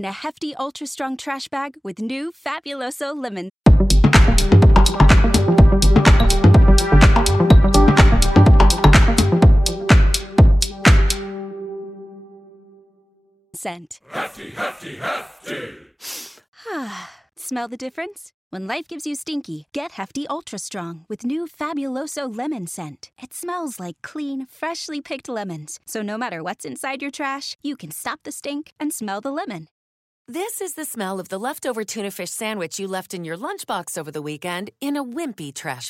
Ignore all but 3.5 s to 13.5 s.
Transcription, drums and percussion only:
3.66 kick
3.90 open hi-hat
4.04 percussion blips
4.14 kick, clap, percussion blips
4.38 open hi-hat
4.52 percussion blips
4.62 kick
4.76 percussion blips
4.86 open hi-hat, claves
5.00 percussion blips
5.10 kick, clap
5.34 open hi-hat, percussion blips
5.58 kick
5.82 open hi-hat
5.96 percussion blips
6.06 kick, clap, percussion blips
6.20 claves
6.30 open hi-hat
6.44 percussion blips
6.54 kick
6.78 open hi-hat
7.02 kick, clap
7.16 percussion blips
7.26 open hi-hat
7.50 kick, claves
7.74 open hi-hat
7.88 percussion blips
7.98 kick, clap, percussion blips
8.22 open hi-hat
8.36 percussion blips
8.46 kick
8.60 percussion blips
8.70 open hi-hat
8.84 claves, percussion blips
8.94 kick, clap
9.18 open hi-hat, percussion blips
9.42 kick
9.66 open hi-hat
9.90 kick, clap
10.14 open hi-hat
10.38 kick
10.62 open hi-hat
10.86 kick, clap
11.10 open hi-hat

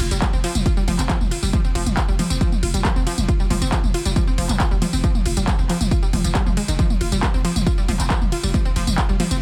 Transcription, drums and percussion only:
0.00 open hi-hat, ride
0.11 closed hi-hat, tambourine
0.22 kick, clap, closed hi-hat, mid tom, tambourine
0.33 tambourine
0.44 open hi-hat, ride
0.55 closed hi-hat, mid tom, tambourine
0.66 kick, closed hi-hat, tambourine
0.77 tambourine
0.88 open hi-hat, mid tom, ride
0.99 clap, closed hi-hat, tambourine
1.10 kick, clap, closed hi-hat, tambourine
1.21 mid tom, tambourine
1.31 open hi-hat, ride
1.43 open hi-hat, tambourine
1.53 kick, closed hi-hat, mid tom
1.65 tambourine
1.75 open hi-hat, ride
1.86 closed hi-hat, mid tom, tambourine
1.97 kick, clap, closed hi-hat, tambourine
2.08 tambourine
2.19 open hi-hat, mid tom, ride
2.30 closed hi-hat, tambourine
2.41 kick, closed hi-hat, tambourine
2.52 mid tom, tambourine
2.63 open hi-hat, ride
2.74 closed hi-hat, tambourine
2.85 kick, clap, closed hi-hat, mid tom, tambourine
2.96 tambourine
3.07 open hi-hat, ride
3.18 closed hi-hat, mid tom, tambourine
3.29 kick, closed hi-hat, tambourine
3.40 tambourine
3.50 open hi-hat, mid tom, ride
3.62 closed hi-hat, tambourine
3.72 kick, clap, closed hi-hat, tambourine
3.84 mid tom, tambourine
3.94 open hi-hat, ride
4.05 closed hi-hat, tambourine
4.16 kick, closed hi-hat, mid tom, tambourine
4.27 tambourine
4.38 open hi-hat, ride
4.49 clap, closed hi-hat, mid tom, tambourine
4.60 kick, clap, closed hi-hat, tambourine
4.71 tambourine
4.82 open hi-hat, mid tom, ride
4.93 open hi-hat, tambourine
5.04 kick, closed hi-hat, tambourine
5.15 mid tom, tambourine
5.26 open hi-hat, ride
5.37 closed hi-hat, tambourine
5.47 kick, clap, closed hi-hat, mid tom, tambourine
5.59 tambourine
5.69 clap, open hi-hat, ride
5.81 closed hi-hat, mid tom, tambourine
5.91 kick, closed hi-hat, tambourine
6.03 tambourine
6.13 open hi-hat, mid tom, ride
6.24 closed hi-hat, tambourine
6.35 kick, clap, closed hi-hat, tambourine
6.46 mid tom, tambourine
6.57 open hi-hat, ride
6.68 closed hi-hat, tambourine
6.79 kick, closed hi-hat, tambourine
6.90 mid tom, tambourine
7.01 open hi-hat, ride
7.12 closed hi-hat, tambourine
7.23 kick, clap, closed hi-hat, mid tom, tambourine
7.34 tambourine
7.45 open hi-hat, ride
7.56 closed hi-hat, mid tom, tambourine
7.67 kick, closed hi-hat, tambourine
7.78 tambourine
7.88 open hi-hat, mid tom, ride
8.00 clap, closed hi-hat, tambourine
8.10 kick, clap, closed hi-hat
8.22 mid tom, tambourine
8.32 open hi-hat, ride
8.43 open hi-hat, tambourine
8.54 kick, closed hi-hat, mid tom, tambourine
8.65 tambourine
8.76 open hi-hat, ride
8.87 closed hi-hat, mid tom, tambourine
8.98 kick, clap, closed hi-hat, tambourine
9.09 tambourine
9.20 open hi-hat, mid tom, ride
9.31 closed hi-hat, tambourine

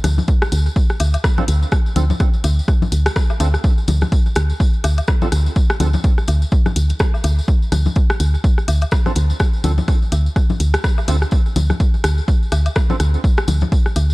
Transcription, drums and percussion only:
0.04 cross-stick, closed hi-hat, tambourine, low conga
0.18 tambourine, low conga
0.28 kick, closed hi-hat, tambourine
0.42 cross-stick, tambourine
0.52 closed hi-hat, tambourine
0.66 tambourine
0.76 kick, tambourine
0.89 cross-stick, tambourine
1.00 closed hi-hat, tambourine, low woodblock
1.14 closed hi-hat, tambourine, low woodblock
1.24 kick, cross-stick, tambourine
1.38 cross-stick, tambourine, low conga
1.48 closed hi-hat, tambourine
1.62 tambourine
1.72 kick, cross-stick, tambourine
1.86 tambourine
1.96 closed hi-hat, tambourine, low conga
2.10 tambourine, low conga
2.20 kick, cross-stick, closed hi-hat, tambourine
2.33 tambourine
2.44 closed hi-hat, tambourine, low woodblock
2.59 tambourine
2.68 kick, cross-stick, tambourine
2.82 tambourine, low conga
2.92 closed hi-hat, tambourine
3.06 cross-stick, closed hi-hat, tambourine
3.16 kick, cross-stick, tambourine
3.30 tambourine, low woodblock
3.40 closed hi-hat, tambourine, low woodblock
3.54 cross-stick, tambourine
3.64 kick, tambourine
3.78 tambourine
3.88 closed hi-hat, tambourine, low conga
4.01 cross-stick, tambourine, low conga
4.12 kick, closed hi-hat, tambourine
4.26 tambourine
4.35 cross-stick, closed hi-hat, tambourine
4.50 tambourine
4.60 kick, tambourine
4.73 tambourine
4.84 cross-stick, closed hi-hat, tambourine, low woodblock
4.98 closed hi-hat, tambourine, low woodblock
5.07 kick, cross-stick, tambourine
5.22 tambourine, low conga
5.32 cross-stick, closed hi-hat, tambourine
5.46 tambourine
5.56 kick, tambourine
5.70 cross-stick, tambourine
5.80 closed hi-hat, tambourine, low conga
5.93 tambourine, low conga
6.04 kick, closed hi-hat, tambourine
6.18 cross-stick, tambourine
6.28 closed hi-hat, tambourine, low woodblock
6.42 tambourine
6.52 kick, tambourine
6.66 cross-stick, tambourine, low conga
6.76 closed hi-hat, tambourine
6.89 closed hi-hat, tambourine
6.99 kick, cross-stick, tambourine
7.14 tambourine, low woodblock
7.24 closed hi-hat, tambourine, low woodblock
7.39 tambourine
7.48 kick, tambourine
7.62 tambourine
7.72 cross-stick, closed hi-hat, tambourine, low conga
7.86 tambourine, low conga
7.96 kick, closed hi-hat, tambourine
8.10 cross-stick, tambourine
8.20 closed hi-hat, tambourine
8.35 tambourine
8.44 kick, tambourine
8.58 cross-stick, tambourine
8.68 closed hi-hat, tambourine, low woodblock
8.81 closed hi-hat, tambourine, low woodblock
8.91 kick, cross-stick, tambourine
9.06 cross-stick, tambourine, low conga
9.16 closed hi-hat, tambourine
9.30 tambourine
9.40 kick, cross-stick, tambourine
9.53 tambourine
9.64 closed hi-hat, tambourine, low conga
9.78 tambourine, low conga
9.88 kick, cross-stick, closed hi-hat, tambourine
10.02 tambourine
10.12 closed hi-hat, tambourine, low woodblock
10.26 tambourine
10.36 kick, cross-stick, tambourine
10.50 tambourine, low conga
10.60 closed hi-hat, tambourine
10.74 cross-stick, closed hi-hat, tambourine
10.84 kick, cross-stick, tambourine
10.98 tambourine, low woodblock
11.08 closed hi-hat, tambourine, low woodblock
11.22 cross-stick, tambourine
11.31 kick, tambourine
11.46 tambourine
11.56 closed hi-hat, tambourine, low conga
11.70 cross-stick, tambourine, low conga
11.80 kick, closed hi-hat, tambourine
11.94 tambourine
12.04 cross-stick, closed hi-hat, tambourine
12.18 tambourine
12.28 kick, tambourine
12.43 tambourine
12.52 cross-stick, closed hi-hat, tambourine, low woodblock
12.66 closed hi-hat, tambourine, low woodblock
12.76 kick, cross-stick, tambourine
12.90 tambourine, low conga
13.00 cross-stick, closed hi-hat, tambourine
13.14 tambourine
13.24 kick, tambourine
13.37 cross-stick, tambourine
13.48 closed hi-hat, tambourine, low conga
13.61 tambourine, low conga
13.72 kick, closed hi-hat, tambourine
13.86 cross-stick, tambourine
13.96 closed hi-hat, tambourine, low woodblock
14.10 tambourine

